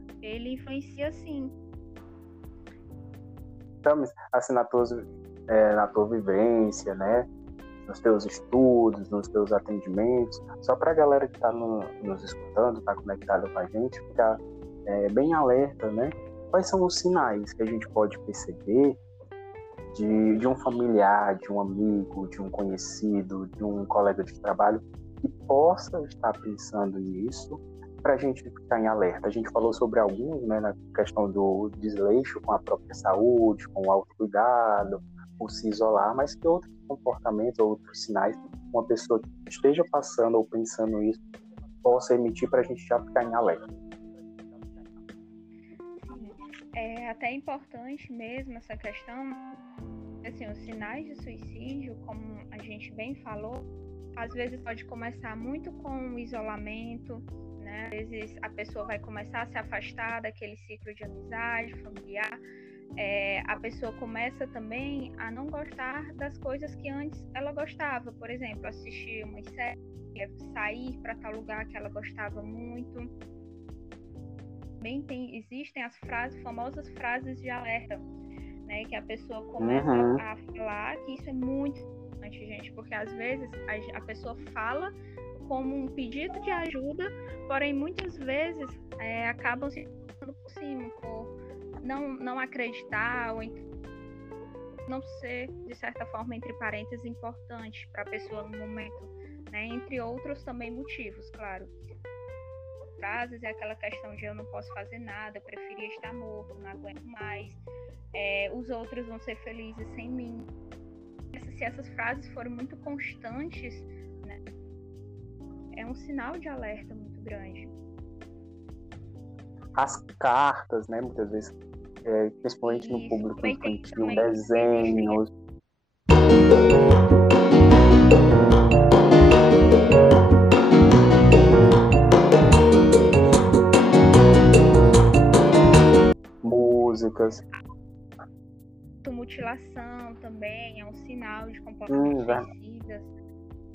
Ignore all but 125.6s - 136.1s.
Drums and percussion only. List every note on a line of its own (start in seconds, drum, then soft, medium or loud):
126.10 high bongo medium
126.10 claves medium
126.31 high bongo soft
126.51 high bongo medium
126.70 high bongo soft
126.70 claves medium
126.91 high bongo medium
127.11 high bongo soft
127.30 high bongo medium
127.30 low bongo medium
127.30 claves medium
127.71 high bongo medium
127.92 high bongo soft
128.11 high bongo medium
128.11 claves medium
128.32 high bongo soft
128.52 high bongo medium
128.71 claves medium
128.92 high bongo medium
128.92 low bongo medium
129.12 high bongo soft
129.31 high bongo medium
129.31 claves medium
129.52 high bongo soft
129.72 high bongo medium
129.92 high bongo soft
129.92 claves medium
130.11 high bongo medium
130.31 high bongo soft
130.52 high bongo medium
130.52 low bongo medium
130.52 claves medium
130.92 high bongo medium
131.12 high bongo soft
131.32 high bongo medium
131.32 claves medium
131.52 high bongo soft
131.72 high bongo medium
131.92 claves medium
132.12 high bongo medium
132.12 low bongo medium
132.32 high bongo medium
132.52 high bongo medium
132.52 claves medium
132.52 maracas medium
132.72 high bongo soft
132.72 maracas soft
132.93 high bongo medium
132.93 maracas medium
133.13 high bongo soft
133.13 claves medium
133.13 maracas soft
133.33 high bongo medium
133.33 maracas medium
133.53 high bongo soft
133.53 maracas soft
133.73 high bongo medium
133.73 low bongo medium
133.73 claves medium
133.73 maracas medium
133.94 maracas soft
134.13 high bongo medium
134.13 maracas medium
134.33 high bongo soft
134.33 maracas soft
134.53 high bongo soft
134.53 claves medium
134.53 maracas medium
134.74 high bongo soft
134.74 maracas soft
134.94 high bongo medium
134.94 maracas medium
135.14 claves medium
135.14 maracas soft
135.34 high bongo medium
135.34 low bongo medium
135.34 maracas medium
135.54 high bongo soft
135.54 maracas soft
135.74 high bongo medium
135.74 claves medium
135.74 maracas medium
135.94 high bongo soft
135.94 maracas soft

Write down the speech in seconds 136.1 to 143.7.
músicas. Mutilação também é um sinal de comportamentos hum, suicidas.